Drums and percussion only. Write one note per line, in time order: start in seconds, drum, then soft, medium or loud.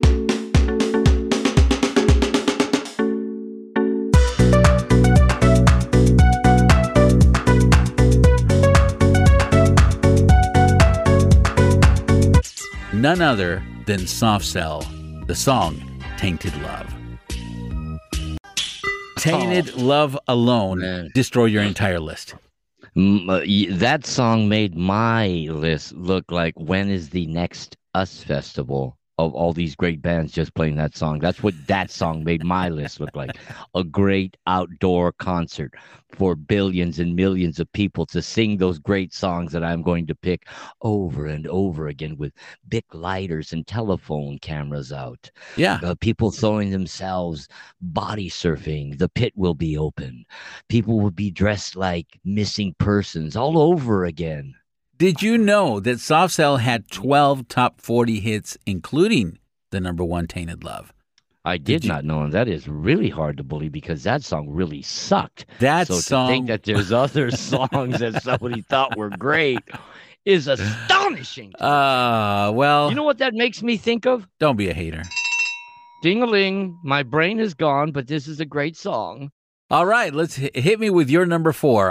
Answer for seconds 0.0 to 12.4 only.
0.03 kick loud
0.03 snare medium
0.03 closed hi-hat medium
0.29 snare medium
0.29 open hi-hat medium
0.55 kick loud
0.55 snare medium
0.55 closed hi-hat medium
0.80 snare medium
0.80 open hi-hat medium
1.06 kick loud
1.06 snare medium
1.06 closed hi-hat medium
1.32 snare loud
1.32 open hi-hat medium
1.45 snare medium
1.57 kick loud
1.57 snare loud
1.57 closed hi-hat medium
1.71 snare loud
1.83 snare loud
1.83 open hi-hat medium
1.96 snare loud
2.08 kick loud
2.08 snare loud
2.08 closed hi-hat medium
2.22 snare loud
2.34 snare loud
2.34 open hi-hat medium
2.48 snare loud
2.60 snare loud
2.60 closed hi-hat medium
2.73 snare loud
2.85 open hi-hat medium
4.14 kick loud
4.14 closed hi-hat medium
4.14 crash loud
4.14 shaker medium
4.28 closed hi-hat medium
4.28 shaker medium
4.39 open hi-hat medium
4.39 shaker medium
4.53 closed hi-hat medium
4.53 shaker medium
4.65 kick loud
4.65 clap loud
4.65 closed hi-hat medium
4.65 shaker medium
4.79 closed hi-hat soft
4.79 shaker soft
4.90 open hi-hat medium
4.90 shaker medium
5.04 closed hi-hat medium
5.04 shaker medium
5.16 kick loud
5.16 closed hi-hat medium
5.16 shaker medium
5.30 clap medium
5.30 closed hi-hat medium
5.30 shaker soft
5.42 open hi-hat medium
5.42 shaker medium
5.55 closed hi-hat medium
5.55 shaker medium
5.67 kick loud
5.67 clap loud
5.67 closed hi-hat medium
5.67 shaker medium
5.81 closed hi-hat medium
5.81 shaker medium
5.93 open hi-hat medium
5.93 shaker medium
6.07 closed hi-hat medium
6.07 shaker medium
6.19 kick loud
6.19 closed hi-hat medium
6.19 shaker medium
6.33 closed hi-hat medium
6.33 shaker medium
6.45 open hi-hat medium
6.45 shaker medium
6.58 closed hi-hat soft
6.58 shaker medium
6.70 kick loud
6.70 clap loud
6.70 closed hi-hat medium
6.70 shaker medium
6.84 closed hi-hat soft
6.84 shaker soft
6.96 open hi-hat medium
6.96 shaker medium
7.10 closed hi-hat medium
7.10 shaker medium
7.21 kick loud
7.21 closed hi-hat medium
7.21 shaker medium
7.35 clap medium
7.35 closed hi-hat medium
7.35 shaker medium
7.47 open hi-hat medium
7.47 shaker medium
7.60 closed hi-hat medium
7.60 shaker medium
7.72 kick loud
7.72 clap loud
7.72 closed hi-hat medium
7.72 shaker medium
7.86 closed hi-hat medium
7.86 shaker medium
7.98 open hi-hat medium
7.98 shaker medium
8.12 closed hi-hat medium
8.12 shaker medium
8.24 kick loud
8.24 closed hi-hat medium
8.24 shaker medium
8.38 closed hi-hat medium
8.38 shaker medium
8.50 open hi-hat medium
8.50 shaker medium
8.63 closed hi-hat medium
8.63 shaker medium
8.75 kick loud
8.75 clap loud
8.75 closed hi-hat medium
8.75 shaker medium
8.89 closed hi-hat soft
8.89 shaker soft
9.01 open hi-hat medium
9.01 shaker medium
9.15 closed hi-hat medium
9.15 shaker medium
9.26 kick loud
9.26 closed hi-hat medium
9.26 shaker medium
9.40 clap medium
9.40 closed hi-hat medium
9.40 shaker medium
9.52 open hi-hat medium
9.52 shaker medium
9.66 closed hi-hat medium
9.66 shaker medium
9.78 kick loud
9.78 clap loud
9.78 closed hi-hat medium
9.78 shaker medium
9.91 closed hi-hat medium
9.91 shaker medium
10.03 open hi-hat medium
10.03 shaker medium
10.17 closed hi-hat medium
10.17 shaker medium
10.29 kick loud
10.29 closed hi-hat medium
10.29 shaker medium
10.43 closed hi-hat medium
10.43 shaker medium
10.55 open hi-hat medium
10.55 shaker medium
10.68 closed hi-hat medium
10.68 shaker medium
10.80 kick loud
10.80 clap loud
10.80 closed hi-hat medium
10.80 shaker medium
10.94 closed hi-hat soft
10.94 shaker soft
11.06 open hi-hat medium
11.06 shaker medium
11.20 closed hi-hat medium
11.20 shaker medium
11.31 kick loud
11.31 closed hi-hat medium
11.31 shaker medium
11.45 clap medium
11.45 closed hi-hat medium
11.45 shaker medium
11.57 open hi-hat medium
11.57 shaker medium
11.71 closed hi-hat medium
11.71 shaker medium
11.83 kick loud
11.83 clap loud
11.83 closed hi-hat medium
11.83 shaker medium
11.96 closed hi-hat medium
11.96 shaker medium
12.08 open hi-hat medium
12.08 shaker medium
12.22 closed hi-hat medium
12.22 shaker medium
12.34 kick loud
12.34 closed hi-hat medium
12.34 shaker medium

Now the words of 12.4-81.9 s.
None other than Soft Cell, the song Tainted Love. Tainted Love alone Oh, Man. destroy your entire list. Uh, that song made my list look like when is the next Us festival of all these great bands just playing that song. That's what that song made my list look like. A great outdoor concert for billions and millions of people to sing those great songs that I'm going to pick over and over again with big lighters and telephone cameras out Yeah. uh, people throwing themselves body surfing the pit will be open people will be dressed like missing persons all over again Did you know that Soft Cell had 12 top 40 hits, including the number one Tainted Love? i did, you- not know and that is really hard to believe because that song really sucked That so song. to think that there's other songs that somebody thought were great is astonishing uh, well, you know what that makes me think of don't be a hater. ding-a-ling my brain is gone but this is a great song All right, let's hit me with your number four.